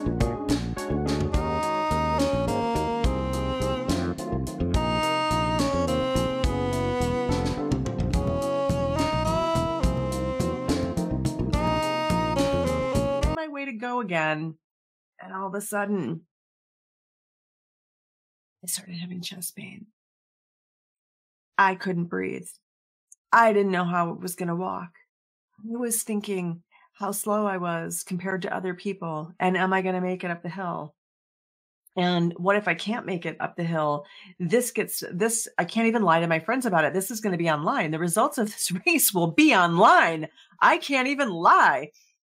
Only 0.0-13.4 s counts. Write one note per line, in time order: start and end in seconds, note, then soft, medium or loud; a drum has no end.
0.00 0.10 G#3 medium
0.00 0.10 C#4 medium
0.00 0.10 D4 medium
0.00 0.10 F#4 medium
0.00 0.10 C#5 medium
0.00 0.75 F#5 medium
0.06 0.18 A#1 medium
0.20 0.32 A#2 medium
0.20 0.56 G#3 medium
0.20 0.56 C#4 medium
0.20 0.56 D4 medium
0.20 0.56 F#4 medium
0.20 0.56 G#4 medium
0.20 kick medium
0.20 closed hi-hat medium
0.20 low conga medium
0.34 muted fretless electric bass stroke soft
0.49 0.72 A#1 loud
0.49 snare loud
0.49 closed hi-hat medium
0.49 high conga loud
0.49 low conga soft
0.63 low conga soft
0.76 0.95 G#3 medium
0.76 0.95 C#4 medium
0.76 0.95 D4 medium
0.76 0.95 F#4 medium
0.76 0.95 C#5 medium
0.76 1.30 F#5 medium
0.76 closed hi-hat medium
0.90 1.25 D2 medium
0.90 low conga soft
1.05 1.33 G#3 medium
1.05 1.33 C#4 medium
1.05 1.34 D4 medium
1.05 1.33 F#4 medium
1.05 1.34 G#4 medium
1.05 snare medium
1.20 floor tom medium
1.20 low conga soft
1.33 1.57 D#2 medium
1.33 1.57 D#3 medium
1.33 1.57 G#3 medium
1.33 1.57 C#4 medium
1.33 2.20 D#4 medium
1.33 1.57 F#4 medium
1.33 1.57 A#4 medium
1.33 kick medium
1.33 closed hi-hat medium
1.62 1.80 D#3 medium
1.62 1.80 G#3 medium
1.62 1.80 C#4 medium
1.62 1.80 F#4 medium
1.62 1.80 C#5 medium
1.62 closed hi-hat medium
1.91 2.25 D#2 medium
1.91 2.26 D#3 medium
1.91 2.26 G#3 medium
1.91 2.26 C#4 medium
1.91 2.26 F#4 medium
1.91 2.26 A#4 medium
1.91 closed hi-hat soft
2.19 2.47 C#4 medium
2.19 snare medium
2.19 closed hi-hat medium
2.33 2.48 A#1 medium
2.47 2.59 G#2 medium
2.47 2.65 D#3 medium
2.47 2.65 G#3 medium
2.47 3.08 A#3 medium
2.47 2.65 C#4 medium
2.47 2.65 F#4 medium
2.47 2.65 C5 medium
2.47 closed hi-hat soft
2.62 muted fretless electric bass stroke soft
2.75 2.87 D#2 loud
2.75 3.04 D#3 medium
2.75 3.04 G#3 soft
2.75 3.04 C#4 soft
2.75 3.04 F#4 soft
2.75 3.04 A#4 medium
2.75 closed hi-hat medium
2.90 muted fretless electric bass stroke soft
3.04 3.50 C2 medium
3.04 3.27 C3 medium
3.04 3.27 F3 medium
3.04 3.27 A#3 medium
3.04 4.18 C4 medium
3.04 3.27 D#4 medium
3.04 3.27 G#4 medium
3.04 kick medium
3.04 closed hi-hat medium
3.33 3.50 C3 medium
3.33 3.50 F3 medium
3.33 3.50 A#3 soft
3.33 3.50 D#4 medium
3.33 3.50 G#4 medium
3.33 closed hi-hat medium
3.60 3.72 C2 medium
3.60 3.90 C3 medium
3.60 3.89 F3 medium
3.60 3.89 A#3 medium
3.60 3.89 D#4 medium
3.60 3.89 G#4 medium
3.60 closed hi-hat medium
3.88 4.11 F2 medium
3.88 4.12 D#3 medium
3.88 4.12 F#3 medium
3.88 4.12 A3 medium
3.88 4.12 C4 medium
3.88 4.12 F4 medium
3.88 snare medium
3.88 closed hi-hat medium
4.17 4.36 D#3 medium
4.17 4.35 F#3 medium
4.17 4.35 A3 medium
4.17 4.35 C4 medium
4.17 4.36 F4 medium
4.17 muted fretless electric bass stroke soft
4.17 closed hi-hat medium
4.32 4.43 C2 medium
4.46 4.75 D#3 medium
4.46 4.75 F#3 medium
4.46 4.75 A3 medium
4.46 4.75 C4 medium
4.46 4.75 F4 medium
4.46 muted fretless electric bass stroke soft
4.46 closed hi-hat medium
4.60 4.71 F2 medium
4.74 4.97 A#1 medium
4.74 4.97 C3 medium
4.74 4.97 F3 medium
4.74 4.97 A#3 medium
4.74 4.97 D#4 medium
4.74 5.61 D#4 loud
4.74 4.97 G#4 medium
4.74 kick medium
4.74 closed hi-hat medium
5.03 5.20 C3 medium
5.03 5.20 F3 medium
5.03 5.20 A#3 medium
5.03 5.20 D#4 medium
5.03 5.20 A#4 medium
5.03 closed hi-hat medium
5.30 5.65 A#1 medium
5.30 5.66 C3 medium
5.30 5.66 F3 medium
5.30 5.66 A#3 medium
5.30 5.66 D#4 medium
5.30 5.66 F4 medium
5.30 closed hi-hat medium
5.59 5.87 C#4 medium
5.59 snare loud
5.59 closed hi-hat medium
5.73 5.87 F2 medium
5.87 5.98 D#2 medium
5.87 6.05 C3 medium
5.87 6.05 F3 medium
5.87 6.05 A#3 medium
5.87 6.45 C4 medium
5.87 6.05 D#4 medium
5.87 6.05 F4 medium
5.87 closed hi-hat medium
6.01 muted fretless electric bass stroke soft
6.15 6.27 A#1 medium
6.15 6.44 C3 medium
6.15 6.44 F3 soft
6.15 6.44 A#3 soft
6.15 6.44 D#4 soft
6.15 6.43 G#4 medium
6.15 closed hi-hat medium
6.30 muted fretless electric bass stroke soft
6.44 6.89 F#1 medium
6.44 6.67 C#3 medium
6.44 6.67 F#3 medium
6.44 7.85 B3 medium
6.44 6.67 B3 medium
6.44 6.67 E4 medium
6.44 6.66 G#4 medium
6.44 kick loud
6.44 closed hi-hat medium
6.71 6.89 C#3 medium
6.71 6.90 F#3 medium
6.71 6.89 B3 medium
6.71 6.90 E4 medium
6.71 6.89 F#4 medium
6.71 closed hi-hat medium
7.00 7.12 E1 medium
7.00 7.29 C#3 medium
7.00 7.29 F#3 medium
7.00 7.29 B3 medium
7.00 7.29 E4 medium
7.00 7.29 F#4 medium
7.00 closed hi-hat medium
7.28 7.51 F1 medium
7.28 7.52 D3 medium
7.28 7.52 G3 medium
7.28 7.52 C4 medium
7.28 7.52 F4 medium
7.28 7.52 A4 loud
7.28 snare soft
7.45 snare soft
7.57 7.75 D3 medium
7.57 7.75 G3 medium
7.57 7.75 C4 medium
7.57 7.75 F4 medium
7.57 7.75 A4 medium
7.57 muted fretless electric bass stroke soft
7.71 7.83 C2 medium
7.71 mid tom medium
7.85 8.13 D3 medium
7.85 8.14 G3 medium
7.85 8.13 C4 medium
7.85 8.13 F4 medium
7.85 8.14 C5 medium
7.85 muted fretless electric bass stroke soft
7.85 mid tom medium
7.98 8.10 B1 medium
7.98 floor tom medium
8.13 8.36 E1 medium
8.13 8.36 C#3 medium
8.13 8.36 F#3 medium
8.13 8.36 B3 medium
8.13 8.98 C#4 medium
8.13 8.37 E4 medium
8.13 8.36 G#4 medium
8.13 kick loud
8.13 closed hi-hat medium
8.13 high conga medium
8.27 low conga medium
8.41 8.59 C#3 medium
8.41 8.59 F#3 medium
8.41 8.59 B3 medium
8.41 8.59 E4 medium
8.41 8.59 G#4 medium
8.41 closed hi-hat medium
8.69 9.04 E1 medium
8.69 9.05 C#3 medium
8.69 9.05 F#3 medium
8.69 9.05 B3 soft
8.69 9.05 E4 medium
8.69 9.05 G#4 medium
8.69 closed hi-hat medium
8.69 high conga medium
8.69 low conga medium
8.96 9.24 D#4 medium
8.96 snare loud
8.96 closed hi-hat medium
9.13 9.27 B1 medium
9.13 low conga medium
9.25 9.38 G#1 medium
9.25 9.44 C#3 medium
9.25 9.44 F#3 medium
9.25 9.44 B3 medium
9.25 9.82 E4 loud
9.25 9.44 E4 medium
9.25 9.44 F#4 medium
9.25 closed hi-hat medium
9.25 high conga medium
9.25 low conga soft
9.41 muted fretless electric bass stroke soft
9.54 9.67 E1 medium
9.54 9.83 C#3 soft
9.54 9.83 F#3 soft
9.54 9.83 B3 soft
9.54 9.83 E4 medium
9.54 9.83 A#4 medium
9.54 closed hi-hat medium
9.54 low conga medium
9.69 muted fretless electric bass stroke soft
9.69 low conga soft
9.81 10.29 C2 medium
9.81 10.06 C3 medium
9.81 10.06 F3 medium
9.81 10.06 A#3 medium
9.81 11.24 C4 medium
9.81 10.06 D#4 medium
9.81 10.06 G#4 medium
9.81 kick medium
9.81 closed hi-hat medium
9.81 high conga medium
9.97 low conga medium
10.11 10.29 C3 medium
10.11 10.29 F3 medium
10.11 10.29 A#3 medium
10.11 10.29 D#4 medium
10.11 10.29 F4 medium
10.11 closed hi-hat medium
10.39 10.51 E2 medium
10.39 10.68 C3 medium
10.39 10.67 F3 medium
10.39 10.68 A#3 medium
10.39 10.68 D#4 medium
10.39 10.68 F#4 medium
10.39 closed hi-hat medium
10.39 high conga medium
10.39 low conga medium
10.68 10.91 F2 medium
10.68 10.91 D#3 medium
10.68 10.91 F3 medium
10.68 10.91 A3 medium
10.68 10.91 C4 medium
10.68 10.91 F4 medium
10.68 snare loud
10.68 closed hi-hat medium
10.83 low conga medium
10.97 11.14 D#3 medium
10.97 11.14 F3 medium
10.97 11.14 A3 medium
10.97 11.14 C4 medium
10.97 11.14 D#4 medium
10.97 muted fretless electric bass stroke soft
10.97 closed hi-hat medium
10.97 high conga medium
10.97 low conga soft
11.11 11.22 C2 medium
11.25 11.53 D#3 medium
11.25 11.52 F3 medium
11.25 11.53 A3 medium
11.25 11.53 C4 medium
11.25 11.52 D#4 medium
11.25 closed hi-hat medium
11.25 low conga medium
11.39 11.50 C2 medium
11.39 low conga soft
11.53 11.76 A#1 loud
11.53 11.76 C3 medium
11.53 11.76 F3 medium
11.53 11.76 A#3 medium
11.53 12.34 D#4 medium
11.53 11.76 D#4 medium
11.53 11.76 G#4 medium
11.53 kick medium
11.53 closed hi-hat medium
11.53 high conga medium
11.67 low conga medium
11.82 11.99 C3 medium
11.82 12.00 F3 medium
11.82 12.00 A#3 medium
11.82 12.00 D#4 medium
11.82 12.00 G#4 medium
11.82 closed hi-hat medium
12.10 12.45 A#1 medium
12.10 12.45 C3 medium
12.10 12.45 F3 medium
12.10 12.45 A#3 medium
12.10 12.45 D#4 medium
12.10 12.45 F4 medium
12.10 closed hi-hat medium
12.10 high conga medium
12.10 low conga loud
12.36 12.66 C#4 medium
12.36 snare loud
12.36 closed hi-hat medium
12.53 12.67 F2 medium
12.53 low conga medium
12.64 12.78 D#2 medium
12.64 12.85 C3 medium
12.64 12.84 F3 medium
12.64 12.85 A#3 medium
12.64 12.94 C4 medium
12.64 12.85 D#4 medium
12.64 closed hi-hat medium
12.64 high conga medium
12.64 low conga soft
12.68 12.85 G#4 medium
12.81 muted fretless electric bass stroke soft
12.93 13.07 A#1 loud
12.93 13.23 C3 medium
12.93 13.22 F3 medium
12.93 13.22 A#3 medium
12.93 13.21 C#4 medium
12.93 13.23 D#4 soft
12.93 13.23 G#4 medium
12.93 closed hi-hat medium
12.93 low conga medium
13.09 muted fretless electric bass stroke soft
13.09 low conga soft
13.21 13.35 F1 medium
13.21 13.35 C3 medium
13.21 13.35 F3 medium
13.21 13.35 A#3 medium
13.21 13.35 D#4 medium
13.21 13.35 G4 medium
13.21 kick medium
13.21 closed hi-hat medium
13.21 high conga medium